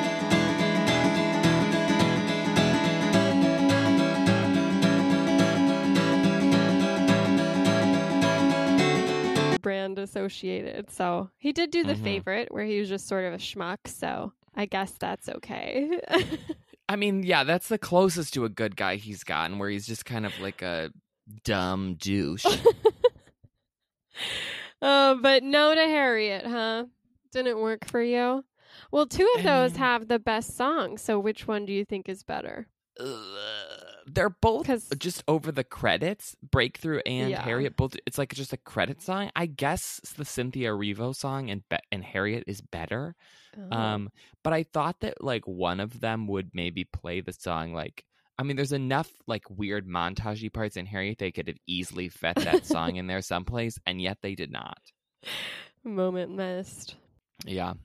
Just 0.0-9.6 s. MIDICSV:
0, 0, Header, 1, 2, 480
1, 0, Start_track
1, 0, Tempo, 282486
1, 1487, Time_signature, 4, 2, 24, 8
1, 16256, End_track
2, 0, Start_track
2, 0, Title_t, "Steel-string acoustic guitar"
2, 0, Program_c, 0, 25
2, 45, Note_on_c, 0, 52, 59
2, 64, Note_on_c, 0, 56, 72
2, 75, Note_on_c, 0, 62, 73
2, 82, Note_on_c, 0, 64, 67
2, 298, Note_off_c, 0, 64, 0
2, 312, Note_off_c, 0, 62, 0
2, 319, Note_on_c, 0, 64, 51
2, 324, Note_off_c, 0, 56, 0
2, 328, Note_off_c, 0, 52, 0
2, 332, Note_on_c, 0, 62, 55
2, 344, Note_on_c, 0, 56, 56
2, 348, Note_on_c, 0, 52, 45
2, 506, Note_off_c, 0, 52, 0
2, 512, Note_off_c, 0, 56, 0
2, 515, Note_on_c, 0, 40, 95
2, 517, Note_off_c, 0, 62, 0
2, 522, Note_off_c, 0, 64, 0
2, 526, Note_on_c, 0, 47, 79
2, 526, Note_on_c, 0, 52, 88
2, 532, Note_on_c, 0, 56, 96
2, 537, Note_on_c, 0, 62, 107
2, 542, Note_on_c, 0, 64, 112
2, 790, Note_off_c, 0, 64, 0
2, 803, Note_off_c, 0, 62, 0
2, 808, Note_off_c, 0, 40, 0
2, 810, Note_off_c, 0, 56, 0
2, 810, Note_on_c, 0, 64, 62
2, 813, Note_off_c, 0, 47, 0
2, 813, Note_off_c, 0, 52, 0
2, 823, Note_on_c, 0, 62, 60
2, 831, Note_on_c, 0, 56, 55
2, 842, Note_on_c, 0, 52, 52
2, 969, Note_off_c, 0, 52, 0
2, 985, Note_off_c, 0, 56, 0
2, 989, Note_on_c, 0, 52, 71
2, 998, Note_off_c, 0, 62, 0
2, 1006, Note_off_c, 0, 64, 0
2, 1006, Note_on_c, 0, 56, 76
2, 1018, Note_on_c, 0, 62, 74
2, 1028, Note_on_c, 0, 64, 85
2, 1253, Note_off_c, 0, 64, 0
2, 1268, Note_off_c, 0, 62, 0
2, 1273, Note_on_c, 0, 64, 73
2, 1278, Note_off_c, 0, 56, 0
2, 1283, Note_off_c, 0, 52, 0
2, 1289, Note_on_c, 0, 62, 56
2, 1298, Note_on_c, 0, 56, 56
2, 1310, Note_on_c, 0, 52, 47
2, 1469, Note_off_c, 0, 52, 0
2, 1470, Note_off_c, 0, 56, 0
2, 1473, Note_on_c, 0, 40, 95
2, 1474, Note_off_c, 0, 62, 0
2, 1476, Note_off_c, 0, 64, 0
2, 1478, Note_on_c, 0, 47, 82
2, 1490, Note_on_c, 0, 52, 109
2, 1490, Note_on_c, 0, 56, 102
2, 1494, Note_on_c, 0, 62, 87
2, 1499, Note_on_c, 0, 64, 99
2, 1741, Note_off_c, 0, 64, 0
2, 1753, Note_off_c, 0, 62, 0
2, 1760, Note_off_c, 0, 56, 0
2, 1761, Note_on_c, 0, 64, 67
2, 1764, Note_off_c, 0, 40, 0
2, 1767, Note_off_c, 0, 47, 0
2, 1772, Note_off_c, 0, 52, 0
2, 1773, Note_on_c, 0, 62, 66
2, 1780, Note_on_c, 0, 56, 54
2, 1792, Note_on_c, 0, 52, 47
2, 1926, Note_off_c, 0, 52, 0
2, 1943, Note_off_c, 0, 56, 0
2, 1947, Note_on_c, 0, 52, 69
2, 1950, Note_off_c, 0, 62, 0
2, 1959, Note_off_c, 0, 64, 0
2, 1964, Note_on_c, 0, 56, 67
2, 1971, Note_on_c, 0, 62, 63
2, 1984, Note_on_c, 0, 64, 77
2, 2226, Note_off_c, 0, 64, 0
2, 2236, Note_off_c, 0, 62, 0
2, 2240, Note_off_c, 0, 52, 0
2, 2247, Note_on_c, 0, 64, 51
2, 2248, Note_off_c, 0, 56, 0
2, 2257, Note_on_c, 0, 62, 54
2, 2269, Note_on_c, 0, 56, 57
2, 2278, Note_on_c, 0, 52, 45
2, 2422, Note_off_c, 0, 52, 0
2, 2427, Note_off_c, 0, 56, 0
2, 2430, Note_off_c, 0, 62, 0
2, 2433, Note_on_c, 0, 40, 91
2, 2438, Note_on_c, 0, 47, 101
2, 2441, Note_off_c, 0, 64, 0
2, 2443, Note_on_c, 0, 52, 97
2, 2447, Note_on_c, 0, 56, 101
2, 2451, Note_on_c, 0, 62, 100
2, 2458, Note_on_c, 0, 64, 101
2, 2696, Note_off_c, 0, 64, 0
2, 2708, Note_off_c, 0, 62, 0
2, 2716, Note_on_c, 0, 64, 59
2, 2720, Note_off_c, 0, 56, 0
2, 2722, Note_off_c, 0, 40, 0
2, 2724, Note_off_c, 0, 47, 0
2, 2727, Note_off_c, 0, 52, 0
2, 2728, Note_on_c, 0, 62, 64
2, 2741, Note_on_c, 0, 56, 61
2, 2750, Note_on_c, 0, 52, 54
2, 2884, Note_off_c, 0, 52, 0
2, 2903, Note_off_c, 0, 56, 0
2, 2905, Note_on_c, 0, 52, 66
2, 2910, Note_off_c, 0, 62, 0
2, 2915, Note_off_c, 0, 64, 0
2, 2923, Note_on_c, 0, 56, 80
2, 2930, Note_on_c, 0, 62, 76
2, 2940, Note_on_c, 0, 64, 89
2, 3172, Note_off_c, 0, 64, 0
2, 3190, Note_off_c, 0, 62, 0
2, 3192, Note_on_c, 0, 64, 69
2, 3197, Note_off_c, 0, 52, 0
2, 3198, Note_off_c, 0, 56, 0
2, 3211, Note_on_c, 0, 62, 64
2, 3219, Note_on_c, 0, 56, 56
2, 3228, Note_on_c, 0, 52, 53
2, 3372, Note_off_c, 0, 52, 0
2, 3379, Note_off_c, 0, 56, 0
2, 3379, Note_off_c, 0, 62, 0
2, 3384, Note_on_c, 0, 40, 90
2, 3388, Note_off_c, 0, 64, 0
2, 3392, Note_on_c, 0, 47, 83
2, 3392, Note_on_c, 0, 52, 83
2, 3399, Note_on_c, 0, 56, 83
2, 3399, Note_on_c, 0, 62, 97
2, 3408, Note_on_c, 0, 64, 101
2, 3643, Note_off_c, 0, 64, 0
2, 3648, Note_off_c, 0, 62, 0
2, 3663, Note_off_c, 0, 56, 0
2, 3663, Note_on_c, 0, 64, 57
2, 3668, Note_on_c, 0, 62, 58
2, 3674, Note_off_c, 0, 52, 0
2, 3676, Note_off_c, 0, 40, 0
2, 3679, Note_off_c, 0, 47, 0
2, 3684, Note_on_c, 0, 56, 51
2, 3694, Note_on_c, 0, 52, 49
2, 3838, Note_off_c, 0, 52, 0
2, 3854, Note_off_c, 0, 56, 0
2, 3858, Note_on_c, 0, 52, 66
2, 3860, Note_off_c, 0, 62, 0
2, 3866, Note_off_c, 0, 64, 0
2, 3874, Note_on_c, 0, 56, 77
2, 3881, Note_on_c, 0, 62, 71
2, 3891, Note_on_c, 0, 64, 69
2, 4131, Note_off_c, 0, 64, 0
2, 4144, Note_off_c, 0, 62, 0
2, 4151, Note_on_c, 0, 64, 59
2, 4152, Note_off_c, 0, 52, 0
2, 4155, Note_off_c, 0, 56, 0
2, 4164, Note_on_c, 0, 62, 53
2, 4175, Note_on_c, 0, 56, 55
2, 4181, Note_on_c, 0, 52, 51
2, 4337, Note_off_c, 0, 52, 0
2, 4342, Note_off_c, 0, 56, 0
2, 4345, Note_off_c, 0, 62, 0
2, 4347, Note_on_c, 0, 40, 101
2, 4349, Note_off_c, 0, 64, 0
2, 4352, Note_on_c, 0, 47, 91
2, 4357, Note_on_c, 0, 52, 90
2, 4362, Note_on_c, 0, 56, 90
2, 4366, Note_on_c, 0, 62, 104
2, 4369, Note_on_c, 0, 64, 103
2, 4616, Note_off_c, 0, 64, 0
2, 4629, Note_off_c, 0, 62, 0
2, 4635, Note_off_c, 0, 40, 0
2, 4636, Note_on_c, 0, 64, 66
2, 4638, Note_off_c, 0, 47, 0
2, 4641, Note_off_c, 0, 52, 0
2, 4643, Note_off_c, 0, 56, 0
2, 4649, Note_on_c, 0, 62, 73
2, 4662, Note_on_c, 0, 56, 61
2, 4668, Note_on_c, 0, 52, 53
2, 4802, Note_off_c, 0, 52, 0
2, 4820, Note_off_c, 0, 56, 0
2, 4822, Note_on_c, 0, 52, 74
2, 4827, Note_off_c, 0, 62, 0
2, 4831, Note_off_c, 0, 64, 0
2, 4840, Note_on_c, 0, 56, 69
2, 4848, Note_on_c, 0, 62, 73
2, 4856, Note_on_c, 0, 64, 78
2, 5090, Note_off_c, 0, 64, 0
2, 5104, Note_off_c, 0, 62, 0
2, 5111, Note_on_c, 0, 64, 63
2, 5112, Note_off_c, 0, 52, 0
2, 5116, Note_off_c, 0, 56, 0
2, 5124, Note_on_c, 0, 62, 63
2, 5137, Note_on_c, 0, 56, 67
2, 5146, Note_on_c, 0, 52, 55
2, 5298, Note_off_c, 0, 52, 0
2, 5308, Note_off_c, 0, 64, 0
2, 5312, Note_on_c, 0, 45, 92
2, 5314, Note_off_c, 0, 62, 0
2, 5315, Note_off_c, 0, 56, 0
2, 5319, Note_on_c, 0, 52, 82
2, 5322, Note_on_c, 0, 55, 97
2, 5328, Note_on_c, 0, 61, 91
2, 5334, Note_on_c, 0, 64, 112
2, 5584, Note_off_c, 0, 64, 0
2, 5597, Note_off_c, 0, 45, 0
2, 5597, Note_off_c, 0, 61, 0
2, 5600, Note_off_c, 0, 52, 0
2, 5602, Note_off_c, 0, 55, 0
2, 5605, Note_on_c, 0, 64, 63
2, 5617, Note_on_c, 0, 61, 63
2, 5632, Note_on_c, 0, 55, 51
2, 5789, Note_off_c, 0, 55, 0
2, 5794, Note_off_c, 0, 64, 0
2, 5797, Note_on_c, 0, 52, 63
2, 5801, Note_off_c, 0, 61, 0
2, 5809, Note_on_c, 0, 55, 68
2, 5819, Note_on_c, 0, 61, 69
2, 5828, Note_on_c, 0, 64, 72
2, 6054, Note_off_c, 0, 64, 0
2, 6071, Note_off_c, 0, 61, 0
2, 6074, Note_on_c, 0, 64, 55
2, 6079, Note_off_c, 0, 52, 0
2, 6085, Note_off_c, 0, 55, 0
2, 6091, Note_on_c, 0, 61, 57
2, 6107, Note_on_c, 0, 55, 49
2, 6259, Note_off_c, 0, 55, 0
2, 6265, Note_off_c, 0, 61, 0
2, 6265, Note_on_c, 0, 45, 89
2, 6269, Note_off_c, 0, 64, 0
2, 6271, Note_on_c, 0, 52, 100
2, 6279, Note_on_c, 0, 55, 100
2, 6286, Note_on_c, 0, 61, 105
2, 6288, Note_on_c, 0, 64, 99
2, 6529, Note_off_c, 0, 64, 0
2, 6548, Note_off_c, 0, 61, 0
2, 6550, Note_on_c, 0, 64, 71
2, 6553, Note_off_c, 0, 45, 0
2, 6556, Note_off_c, 0, 52, 0
2, 6560, Note_off_c, 0, 55, 0
2, 6568, Note_on_c, 0, 61, 55
2, 6580, Note_on_c, 0, 55, 54
2, 6736, Note_off_c, 0, 55, 0
2, 6746, Note_off_c, 0, 64, 0
2, 6747, Note_on_c, 0, 52, 65
2, 6749, Note_off_c, 0, 61, 0
2, 6757, Note_on_c, 0, 55, 78
2, 6769, Note_on_c, 0, 61, 73
2, 6779, Note_on_c, 0, 64, 79
2, 7013, Note_off_c, 0, 64, 0
2, 7029, Note_off_c, 0, 61, 0
2, 7033, Note_off_c, 0, 52, 0
2, 7034, Note_on_c, 0, 64, 63
2, 7038, Note_off_c, 0, 55, 0
2, 7050, Note_on_c, 0, 61, 65
2, 7067, Note_on_c, 0, 55, 49
2, 7227, Note_off_c, 0, 55, 0
2, 7228, Note_off_c, 0, 64, 0
2, 7236, Note_off_c, 0, 61, 0
2, 7238, Note_on_c, 0, 45, 89
2, 7245, Note_on_c, 0, 52, 91
2, 7247, Note_on_c, 0, 55, 84
2, 7255, Note_on_c, 0, 61, 86
2, 7259, Note_on_c, 0, 64, 95
2, 7497, Note_off_c, 0, 64, 0
2, 7517, Note_on_c, 0, 64, 59
2, 7519, Note_off_c, 0, 45, 0
2, 7519, Note_off_c, 0, 61, 0
2, 7523, Note_off_c, 0, 52, 0
2, 7524, Note_off_c, 0, 55, 0
2, 7540, Note_on_c, 0, 61, 55
2, 7551, Note_on_c, 0, 55, 53
2, 7697, Note_off_c, 0, 55, 0
2, 7705, Note_off_c, 0, 61, 0
2, 7706, Note_on_c, 0, 52, 57
2, 7710, Note_off_c, 0, 64, 0
2, 7717, Note_on_c, 0, 55, 69
2, 7725, Note_on_c, 0, 61, 66
2, 7737, Note_on_c, 0, 64, 71
2, 7966, Note_off_c, 0, 64, 0
2, 7987, Note_off_c, 0, 61, 0
2, 7987, Note_on_c, 0, 64, 55
2, 7993, Note_off_c, 0, 52, 0
2, 7999, Note_off_c, 0, 55, 0
2, 8007, Note_on_c, 0, 61, 47
2, 8022, Note_on_c, 0, 55, 50
2, 8177, Note_off_c, 0, 55, 0
2, 8185, Note_off_c, 0, 64, 0
2, 8185, Note_on_c, 0, 45, 84
2, 8187, Note_off_c, 0, 61, 0
2, 8193, Note_on_c, 0, 52, 101
2, 8197, Note_on_c, 0, 55, 81
2, 8207, Note_on_c, 0, 61, 98
2, 8207, Note_on_c, 0, 64, 95
2, 8440, Note_off_c, 0, 64, 0
2, 8460, Note_off_c, 0, 61, 0
2, 8461, Note_on_c, 0, 64, 65
2, 8473, Note_off_c, 0, 45, 0
2, 8473, Note_off_c, 0, 55, 0
2, 8477, Note_off_c, 0, 52, 0
2, 8481, Note_on_c, 0, 61, 61
2, 8493, Note_on_c, 0, 55, 53
2, 8656, Note_off_c, 0, 55, 0
2, 8662, Note_off_c, 0, 64, 0
2, 8663, Note_on_c, 0, 52, 70
2, 8666, Note_off_c, 0, 61, 0
2, 8676, Note_on_c, 0, 55, 80
2, 8686, Note_on_c, 0, 61, 70
2, 8697, Note_on_c, 0, 64, 76
2, 8930, Note_off_c, 0, 64, 0
2, 8947, Note_off_c, 0, 61, 0
2, 8951, Note_on_c, 0, 64, 67
2, 8952, Note_off_c, 0, 52, 0
2, 8959, Note_off_c, 0, 55, 0
2, 8967, Note_on_c, 0, 61, 60
2, 8980, Note_on_c, 0, 55, 55
2, 9137, Note_off_c, 0, 55, 0
2, 9144, Note_off_c, 0, 61, 0
2, 9147, Note_on_c, 0, 45, 86
2, 9148, Note_off_c, 0, 64, 0
2, 9153, Note_on_c, 0, 52, 85
2, 9157, Note_on_c, 0, 55, 90
2, 9164, Note_on_c, 0, 61, 92
2, 9165, Note_on_c, 0, 64, 93
2, 9408, Note_off_c, 0, 64, 0
2, 9429, Note_on_c, 0, 64, 65
2, 9434, Note_off_c, 0, 61, 0
2, 9435, Note_off_c, 0, 45, 0
2, 9438, Note_off_c, 0, 52, 0
2, 9440, Note_off_c, 0, 55, 0
2, 9454, Note_on_c, 0, 61, 59
2, 9467, Note_on_c, 0, 55, 53
2, 9619, Note_off_c, 0, 55, 0
2, 9627, Note_off_c, 0, 64, 0
2, 9627, Note_on_c, 0, 52, 59
2, 9631, Note_off_c, 0, 61, 0
2, 9640, Note_on_c, 0, 55, 65
2, 9651, Note_on_c, 0, 61, 66
2, 9662, Note_on_c, 0, 64, 70
2, 9891, Note_off_c, 0, 64, 0
2, 9908, Note_off_c, 0, 61, 0
2, 9911, Note_on_c, 0, 64, 54
2, 9916, Note_off_c, 0, 52, 0
2, 9922, Note_off_c, 0, 55, 0
2, 9928, Note_on_c, 0, 61, 56
2, 9942, Note_on_c, 0, 55, 49
2, 10099, Note_off_c, 0, 55, 0
2, 10104, Note_off_c, 0, 61, 0
2, 10105, Note_on_c, 0, 45, 83
2, 10109, Note_off_c, 0, 64, 0
2, 10114, Note_on_c, 0, 52, 90
2, 10120, Note_on_c, 0, 55, 84
2, 10124, Note_on_c, 0, 61, 100
2, 10128, Note_on_c, 0, 64, 106
2, 10377, Note_off_c, 0, 64, 0
2, 10395, Note_off_c, 0, 45, 0
2, 10395, Note_off_c, 0, 61, 0
2, 10397, Note_on_c, 0, 64, 59
2, 10399, Note_off_c, 0, 52, 0
2, 10402, Note_off_c, 0, 55, 0
2, 10415, Note_on_c, 0, 61, 58
2, 10427, Note_on_c, 0, 55, 48
2, 10581, Note_off_c, 0, 55, 0
2, 10589, Note_on_c, 0, 52, 69
2, 10591, Note_off_c, 0, 61, 0
2, 10593, Note_off_c, 0, 64, 0
2, 10601, Note_on_c, 0, 55, 65
2, 10611, Note_on_c, 0, 61, 72
2, 10621, Note_on_c, 0, 64, 67
2, 10854, Note_off_c, 0, 64, 0
2, 10875, Note_on_c, 0, 64, 60
2, 10876, Note_off_c, 0, 61, 0
2, 10878, Note_off_c, 0, 52, 0
2, 10884, Note_off_c, 0, 55, 0
2, 10897, Note_on_c, 0, 61, 63
2, 10914, Note_on_c, 0, 55, 53
2, 11066, Note_off_c, 0, 55, 0
2, 11067, Note_off_c, 0, 61, 0
2, 11068, Note_on_c, 0, 45, 78
2, 11072, Note_off_c, 0, 64, 0
2, 11075, Note_on_c, 0, 52, 89
2, 11086, Note_on_c, 0, 55, 94
2, 11088, Note_on_c, 0, 61, 80
2, 11094, Note_on_c, 0, 64, 88
2, 11337, Note_off_c, 0, 64, 0
2, 11357, Note_on_c, 0, 64, 62
2, 11358, Note_off_c, 0, 45, 0
2, 11358, Note_off_c, 0, 61, 0
2, 11362, Note_off_c, 0, 52, 0
2, 11367, Note_off_c, 0, 55, 0
2, 11379, Note_on_c, 0, 61, 55
2, 11394, Note_on_c, 0, 55, 57
2, 11542, Note_off_c, 0, 55, 0
2, 11547, Note_on_c, 0, 52, 75
2, 11551, Note_off_c, 0, 61, 0
2, 11554, Note_off_c, 0, 64, 0
2, 11562, Note_on_c, 0, 55, 68
2, 11571, Note_on_c, 0, 61, 76
2, 11585, Note_on_c, 0, 64, 69
2, 11809, Note_off_c, 0, 64, 0
2, 11824, Note_off_c, 0, 61, 0
2, 11830, Note_on_c, 0, 64, 66
2, 11838, Note_off_c, 0, 52, 0
2, 11839, Note_off_c, 0, 55, 0
2, 11844, Note_on_c, 0, 61, 57
2, 11860, Note_on_c, 0, 55, 41
2, 12016, Note_off_c, 0, 55, 0
2, 12020, Note_off_c, 0, 61, 0
2, 12023, Note_on_c, 0, 45, 97
2, 12031, Note_off_c, 0, 64, 0
2, 12031, Note_on_c, 0, 52, 93
2, 12036, Note_on_c, 0, 55, 95
2, 12041, Note_on_c, 0, 61, 95
2, 12049, Note_on_c, 0, 64, 97
2, 12292, Note_off_c, 0, 64, 0
2, 12307, Note_off_c, 0, 61, 0
2, 12313, Note_on_c, 0, 64, 66
2, 12317, Note_off_c, 0, 45, 0
2, 12321, Note_off_c, 0, 52, 0
2, 12323, Note_off_c, 0, 55, 0
2, 12328, Note_on_c, 0, 61, 65
2, 12347, Note_on_c, 0, 55, 56
2, 12510, Note_off_c, 0, 55, 0
2, 12513, Note_off_c, 0, 64, 0
2, 12519, Note_on_c, 0, 52, 66
2, 12521, Note_off_c, 0, 61, 0
2, 12530, Note_on_c, 0, 55, 77
2, 12539, Note_on_c, 0, 61, 73
2, 12546, Note_on_c, 0, 64, 75
2, 12785, Note_off_c, 0, 64, 0
2, 12801, Note_off_c, 0, 61, 0
2, 12805, Note_off_c, 0, 52, 0
2, 12806, Note_on_c, 0, 64, 60
2, 12811, Note_off_c, 0, 55, 0
2, 12821, Note_on_c, 0, 61, 56
2, 12837, Note_on_c, 0, 55, 54
2, 12984, Note_off_c, 0, 55, 0
2, 12988, Note_off_c, 0, 61, 0
2, 12992, Note_off_c, 0, 64, 0
2, 12992, Note_on_c, 0, 45, 87
2, 13000, Note_on_c, 0, 52, 83
2, 13005, Note_on_c, 0, 55, 96
2, 13008, Note_on_c, 0, 61, 91
2, 13013, Note_on_c, 0, 64, 91
2, 13258, Note_off_c, 0, 64, 0
2, 13275, Note_off_c, 0, 61, 0
2, 13278, Note_on_c, 0, 64, 64
2, 13283, Note_off_c, 0, 45, 0
2, 13287, Note_off_c, 0, 52, 0
2, 13289, Note_off_c, 0, 55, 0
2, 13295, Note_on_c, 0, 61, 61
2, 13309, Note_on_c, 0, 55, 47
2, 13463, Note_off_c, 0, 55, 0
2, 13467, Note_off_c, 0, 61, 0
2, 13469, Note_on_c, 0, 52, 64
2, 13477, Note_off_c, 0, 64, 0
2, 13483, Note_on_c, 0, 55, 60
2, 13487, Note_on_c, 0, 61, 70
2, 13498, Note_on_c, 0, 64, 62
2, 13738, Note_off_c, 0, 64, 0
2, 13759, Note_on_c, 0, 64, 52
2, 13760, Note_off_c, 0, 61, 0
2, 13762, Note_off_c, 0, 52, 0
2, 13769, Note_off_c, 0, 55, 0
2, 13780, Note_on_c, 0, 61, 50
2, 13792, Note_on_c, 0, 55, 45
2, 13943, Note_off_c, 0, 55, 0
2, 13949, Note_off_c, 0, 61, 0
2, 13955, Note_off_c, 0, 64, 0
2, 13956, Note_on_c, 0, 45, 89
2, 13962, Note_on_c, 0, 52, 81
2, 13963, Note_on_c, 0, 55, 99
2, 13970, Note_on_c, 0, 61, 94
2, 13975, Note_on_c, 0, 64, 94
2, 14217, Note_off_c, 0, 64, 0
2, 14237, Note_on_c, 0, 64, 66
2, 14238, Note_off_c, 0, 61, 0
2, 14247, Note_off_c, 0, 45, 0
2, 14249, Note_off_c, 0, 52, 0
2, 14250, Note_off_c, 0, 55, 0
2, 14258, Note_on_c, 0, 61, 60
2, 14273, Note_on_c, 0, 55, 53
2, 14424, Note_off_c, 0, 55, 0
2, 14434, Note_on_c, 0, 52, 69
2, 14436, Note_off_c, 0, 61, 0
2, 14439, Note_off_c, 0, 64, 0
2, 14445, Note_on_c, 0, 55, 71
2, 14457, Note_on_c, 0, 61, 77
2, 14467, Note_on_c, 0, 64, 76
2, 14702, Note_off_c, 0, 64, 0
2, 14720, Note_off_c, 0, 61, 0
2, 14722, Note_on_c, 0, 64, 63
2, 14726, Note_off_c, 0, 52, 0
2, 14732, Note_off_c, 0, 55, 0
2, 14740, Note_on_c, 0, 61, 62
2, 14754, Note_on_c, 0, 55, 53
2, 14914, Note_on_c, 0, 50, 82
2, 14917, Note_off_c, 0, 55, 0
2, 14922, Note_off_c, 0, 64, 0
2, 14924, Note_on_c, 0, 57, 95
2, 14926, Note_off_c, 0, 61, 0
2, 14932, Note_on_c, 0, 60, 88
2, 14940, Note_on_c, 0, 66, 99
2, 15184, Note_off_c, 0, 66, 0
2, 15203, Note_off_c, 0, 60, 0
2, 15205, Note_on_c, 0, 66, 60
2, 15207, Note_off_c, 0, 50, 0
2, 15212, Note_off_c, 0, 57, 0
2, 15224, Note_on_c, 0, 60, 60
2, 15241, Note_on_c, 0, 57, 55
2, 15392, Note_off_c, 0, 57, 0
2, 15402, Note_on_c, 0, 50, 59
2, 15404, Note_off_c, 0, 66, 0
2, 15409, Note_off_c, 0, 60, 0
2, 15413, Note_on_c, 0, 57, 70
2, 15430, Note_on_c, 0, 60, 70
2, 15434, Note_on_c, 0, 66, 63
2, 15672, Note_off_c, 0, 66, 0
2, 15690, Note_off_c, 0, 60, 0
2, 15692, Note_on_c, 0, 66, 57
2, 15693, Note_off_c, 0, 50, 0
2, 15698, Note_off_c, 0, 57, 0
2, 15711, Note_on_c, 0, 60, 48
2, 15723, Note_on_c, 0, 57, 43
2, 15878, Note_off_c, 0, 57, 0
2, 15886, Note_off_c, 0, 60, 0
2, 15889, Note_off_c, 0, 66, 0
2, 15894, Note_on_c, 0, 50, 97
2, 15898, Note_on_c, 0, 57, 98
2, 15907, Note_on_c, 0, 60, 87
2, 15911, Note_on_c, 0, 66, 94
2, 16148, Note_off_c, 0, 66, 0
2, 16168, Note_off_c, 0, 60, 0
2, 16168, Note_on_c, 0, 66, 69
2, 16180, Note_off_c, 0, 50, 0
2, 16182, Note_off_c, 0, 57, 0
2, 16188, Note_on_c, 0, 60, 59
2, 16201, Note_on_c, 0, 57, 47
2, 16256, Note_off_c, 0, 57, 0
2, 16256, Note_off_c, 0, 60, 0
2, 16256, Note_off_c, 0, 66, 0
2, 16256, End_track
0, 0, End_of_file